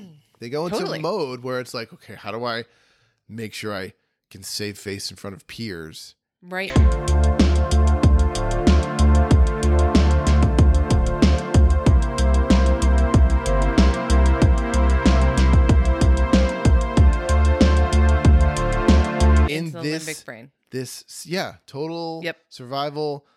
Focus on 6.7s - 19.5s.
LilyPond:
<<
  \new Staff \with { instrumentName = "Supersaw synth" } { \time 4/4 \key d \minor \tempo 4 = 94 << { c''1~ | c''1~ | c''1~ | c''1~ |
c''1 | } \\ { <d a f'>1~ | <d a f'>1 | <c bes e'>1~ | <c bes e'>1 |
<d a f'>1 | } >> }
  \new Staff \with { instrumentName = "Analog synth bass" } { \clef bass \time 4/4 \key d \minor d,8 d,8 d,8 d,8 d,8 d,,8 d,8 d,8 | d,8 d,8 d,8 d,8 d,8 d,,8 d,8 d,8 | c,8 c,8 c,8 c,8 c,8 g,,8 c,8 c,8 | c,8 c,8 c,8 c,8 c,8 c,8 c,8 c,8 |
d,8 d,8 d,8 d,8 d,8 d,,8 d,8 d,8 | }
  \new DrumStaff \with { instrumentName = "Drums" } \drummode { \time 4/4 <hh bd>16 hh16 hh16 hh16 <hh sn>16 hh16 hh16 hh16 <hh bd>16 hh16 hh16 hh16 <hh sn>16 hh16 hh16 hh16 | <hh bd>16 hh16 hh16 hh16 <hh sn>16 hh16 <hh sn>16 <hh bd>16 <hh bd>16 hh16 <hh bd>16 hh16 <hh sn>16 hh16 <hh bd>16 hh16 | <hh bd>16 hh16 hh16 hh16 <hh sn>16 hh16 hh16 hh16 <hh bd>16 hh16 hh16 hh16 <hh sn>16 hh16 hh16 hh16 | <hh bd>16 hh16 hh16 hh16 <hh sn>16 hh16 <hh sn>16 <hh bd>16 <hh bd>16 hh16 <hh bd>16 hh16 <hh sn>16 hh16 <hh bd>16 hh16 |
<hh bd>16 hh16 hh16 hh16 <hh sn>16 hh16 hh16 hh16 <hh bd>16 hh16 hh16 hh16 <hh sn>16 hh16 hh16 hh16 | }
>>